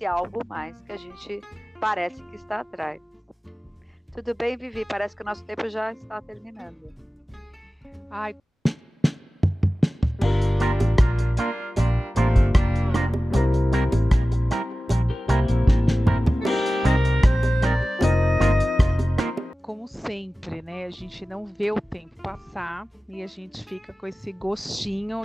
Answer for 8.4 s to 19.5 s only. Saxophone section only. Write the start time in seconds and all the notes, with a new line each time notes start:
10.59 G3 A#3 D4
10.98 A#3 D4 F4
11.37 A#3 D4 F4
11.77 G3 A#3 D4
12.15 F3 A3 C4
12.54 G3 A#3 D4